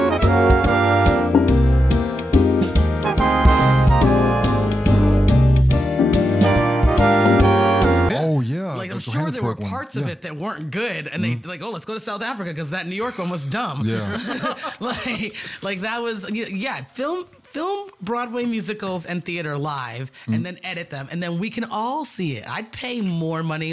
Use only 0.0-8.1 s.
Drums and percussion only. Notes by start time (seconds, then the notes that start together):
0.22 kick, hi-hat pedal, ride
0.50 kick, ride
0.64 kick, ride
1.06 kick, hi-hat pedal, ride
1.48 kick, ride
1.91 kick, hi-hat pedal, ride
2.19 ride
2.33 kick, ride
2.61 snare
2.75 kick, hi-hat pedal, ride
3.02 ride
3.17 kick, ride
3.45 kick, crash
3.60 hi-hat pedal
3.87 kick, ride
4.01 kick, ride
4.44 kick, hi-hat pedal, ride
4.71 ride
4.86 kick, ride
5.28 kick, hi-hat pedal, ride
5.56 ride
5.71 kick, ride
6.13 kick, hi-hat pedal, ride
6.41 snare, ride
6.83 kick
6.97 kick, hi-hat pedal, ride
7.25 ride
7.40 kick, ride
7.81 kick, hi-hat pedal, ride